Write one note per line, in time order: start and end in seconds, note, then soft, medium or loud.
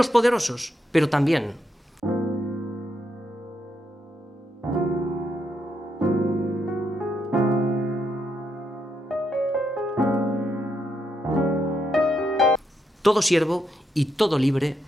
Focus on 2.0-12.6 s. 2.03 4.68 G#2 soft
2.03 4.69 F3 soft
2.03 4.70 A#3 soft
2.08 4.71 C4 soft
4.63 5.98 D#2 soft
4.68 6.00 C#3 soft
4.68 6.00 F#3 soft
4.75 6.01 F4 soft
6.01 7.33 G#2 soft
6.01 7.33 D#3 soft
6.01 7.33 F#3 soft
6.01 7.34 A#3 soft
6.01 7.33 C4 soft
6.01 7.33 F4 soft
6.68 7.19 F#4 soft
7.00 7.46 G#4 soft
7.33 9.98 C3 soft
7.33 9.97 C#3 soft
7.33 9.97 G#3 soft
7.33 9.98 F4 medium
9.11 9.44 D#5 soft
9.32 9.73 C#5 soft
9.54 9.88 C5 soft
9.77 10.10 G#4 soft
9.97 11.29 A#2 medium
9.97 11.30 G#3 soft
9.97 11.30 C4 soft
9.97 11.30 C#4 medium
11.24 12.55 D#2 soft
11.29 12.55 D#3 soft
11.29 12.55 G3 soft
11.36 12.55 C#4 medium
11.94 12.37 D#4 soft
11.94 12.36 D#5 medium
12.18 12.52 G4 soft
12.39 12.55 A#4 soft
12.39 12.55 C5 medium
12.39 12.55 D#5 medium
12.39 12.55 G5 medium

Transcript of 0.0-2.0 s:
los poderosos, pero también